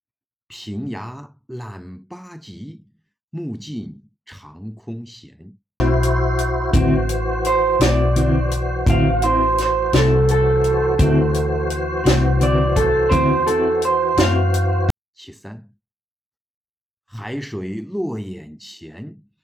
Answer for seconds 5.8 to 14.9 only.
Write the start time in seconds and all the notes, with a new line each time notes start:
Already playing: B1 E4 F#4 C5
6.03 closed hi-hat
6.38 closed hi-hat
6.72 A1 D3 E3 C4 E4 F#4 C5, kick, closed hi-hat
7.09 closed hi-hat
7.45 C5, closed hi-hat
7.79 B1 C4 E4 F#4 D5, snare, closed hi-hat
8.15 D3 C4 E4 F#4, closed hi-hat
8.51 closed hi-hat
8.87 A1 D3 C4 E4 F#4 F5, kick, closed hi-hat
9.22 C4 E4 F#4 C5, closed hi-hat
9.58 snare, closed hi-hat
9.62 C5
9.93 C2 C4 E4 F#4 A4, snare, closed hi-hat
10.28 A4, closed hi-hat
10.64 closed hi-hat
10.98 D2 D3 E3 C4 E4 F#4 C5, kick, closed hi-hat
11.34 closed hi-hat
11.70 closed hi-hat
12.04 C2 C4 E4 F#4, snare, closed hi-hat
12.39 D3 C4 E4 F#4 D5, closed hi-hat
12.76 A4, kick, closed hi-hat
13.09 E2 D3 C4 E4 F#4 C5, kick, closed hi-hat
13.46 C4 E4 F#4 A4, closed hi-hat
13.82 C5, closed hi-hat
14.17 F#2 C4 E4 F#4 F5, snare, closed hi-hat
14.54 closed hi-hat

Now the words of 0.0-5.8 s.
平崖览八极，目尽长空闲。